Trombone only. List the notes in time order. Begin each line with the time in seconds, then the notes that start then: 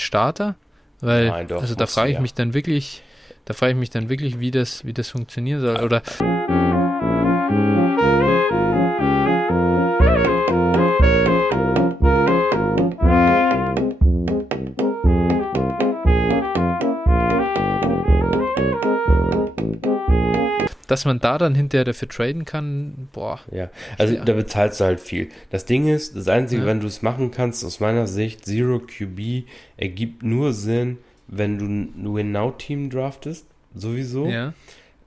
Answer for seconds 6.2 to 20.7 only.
6.25 F3
6.75 F3
7.25 F3
7.75 F3
8.26 F3
8.76 F3
9.26 F3
9.76 F3
10.27 F3
10.77 F3
11.27 F3
11.77 F3
12.27 F3
12.77 F3
13.28 G#3
13.78 G#3
14.29 G#3
14.79 G#3
15.30 G#3
15.79 G#3
16.28 A#3
16.81 A#3
17.31 A#3
17.83 A#3
18.32 G#3
18.83 G#3
19.34 G#3
19.85 G#3
20.36 A#3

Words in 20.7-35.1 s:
dass man da dann hinterher dafür traden kann, boah. Ja, also ja. da bezahlst du halt viel. Das Ding ist, das Einzige, ja. wenn du es machen kannst, aus meiner Sicht, Zero QB ergibt nur Sinn, wenn du ein Win-Now-Team draftest, sowieso. Ja.